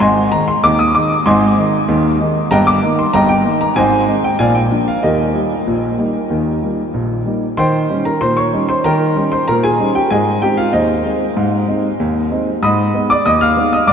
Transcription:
0.00 G#1 G#2 D#5 G#5 C6
0.32 D#3 G#3 D#4 A#5
0.48 C6
0.63 D#2 D#3 D6
0.79 D#6
0.95 D#3 G#3 D#4 D6
1.26 G#1 G#2 D#5 G#5 C6
1.58 D#3 G#3 D#4
1.88 D#2 D#3
2.20 D#3 G#3 D#4
2.51 G1 G2 D#5 G5 A#5
2.67 D6
2.83 D#3 A#3 D#4
2.99 C6
3.13 G1 G2 D#5 G5 A#5
3.29 G5
3.45 D#3 A#3 D#4
3.61 A#5
3.76 G#1 G#2 C5 D#5 G#5
4.08 G#3 C4 D#4
4.24 G5
4.39 A#1 A#2 D5 F5 G#5
4.55 G5
4.71 F3 A#3 D4
4.88 F5
5.03 D#2 D#3 G4 A#4 D#5
5.35 G3 A#3 D#4
5.67 A#1 A#2
5.98 G3 A#3 D#4
6.30 D#2 D#3
6.63 G3 A#3 D#4
6.94 A#1 A#2
7.26 G3 A#3 D#4
7.57 D#3 C5 G5 C6
7.90 G3 C#4 D#4
8.05 A#4 A#5
8.21 A#2 C5 C6
8.37 C#5 C#6
8.53 G3 C#4 D#4
8.69 C5 C6
8.84 D#3 A#4 G5 A#5
9.16 G3 C#4 D#4
9.32 C5 C6
9.48 A#2 A#4 A#5
9.63 G#4 G#5
9.79 G3 C#4 D#4
9.95 G4 G5
10.10 G#2 G#4 D#5 G#5
10.42 G#3 C4 D#4 G4 G5
10.57 F4 F5
10.73 D#2 D#4 C5 D#5
11.04 G#3 C4 D#4
11.37 G#2
11.68 G#3 C4 D#4
12.00 D#2
12.31 G#3 C4 D#4
12.63 G#2 D#5 B5 D#6
12.94 G#3 B3 D#4
13.10 D5 D6
13.26 D#2 D#5 D#6
13.41 F5 F6
13.56 G#3 B3 D#4
13.73 D#5 D#6
13.87 G#2 D5 D6

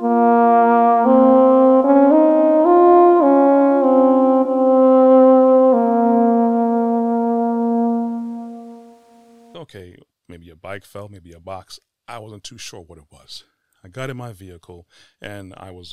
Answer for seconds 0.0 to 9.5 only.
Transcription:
0.03 A#3
1.05 C4
1.84 C#4
2.11 D#4
2.65 F4
3.22 C#4
3.83 C4
4.45 C4
5.73 A#3

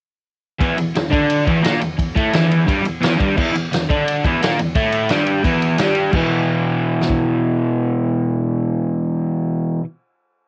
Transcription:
0.59 E2 E3, kick, ride
0.78 E2, ride
0.95 E2, snare, ride
1.10 D3 D4, kick, ride
1.30 ride
1.46 E2 E3, kick, ride
1.63 A#2 A#3, snare, ride
1.81 E2, ride
1.98 E2, kick, ride
2.15 A2 A3, kick, ride
2.33 E2 E3, snare, ride
2.51 ride
2.66 G2 G3, kick, ride
2.84 E2, ride
3.01 E2 E3, snare, ride
3.18 G2 G3, kick, ride
3.36 E2 E3, kick, crash
3.55 E2, ride
3.72 E2, snare, ride
3.89 D3 D4, kick, ride
4.08 ride
4.24 E2 E3, kick, ride
4.41 A#2 A#3, snare, ride
4.58 E2, ride
4.75 A2 A3, kick, ride
4.92 ride
5.09 G2 G3, snare, ride
5.27 ride
5.44 E2 E3, kick, ride
5.62 ride
5.78 G2 G3, snare, ride
5.95 ride
6.12 E2 B2, kick, crash
6.16 E3
7.01 snare
7.09 kick

